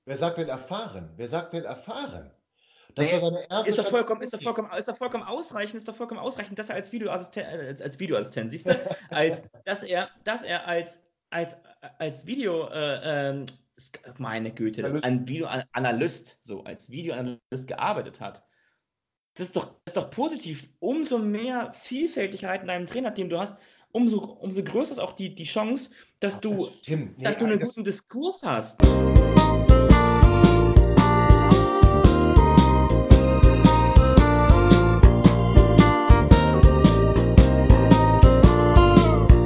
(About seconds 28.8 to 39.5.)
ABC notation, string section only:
X:1
M:4/4
L:1/8
Q:"Swing" 1/4=112
K:Gm
V:1 name="String section"
[Gec']4 [Bad']3 [Gfb]- | [Gfb]4 [Gec']4 | [cbe']4 [Bad']3 [Gfc']- | [Gfc']4 [Geb]4 |
[Geb]4 [Afc']3 [Gfb] |]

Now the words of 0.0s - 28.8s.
Wer sagt denn erfahren? Wer sagt denn erfahren? Das nee, war seine erste ist doch vollkommen, ist doch vollkommen, ist doch vollkommen ausreichend, ist doch vollkommen ausreichend, dass er als Videoassistent, als, als Videoassistent, siehst du, als, dass er, dass er als, als, als Video, äh, ähm, meine Güte, Analyst. ein Videoanalyst, so, als Videoanalyst gearbeitet hat. Das ist doch, das ist doch positiv. Umso mehr Vielfältigkeit in deinem Trainerteam du hast, umso, umso größer ist auch die, die Chance, dass Ach, du, das nee, dass du einen das, guten Diskurs hast.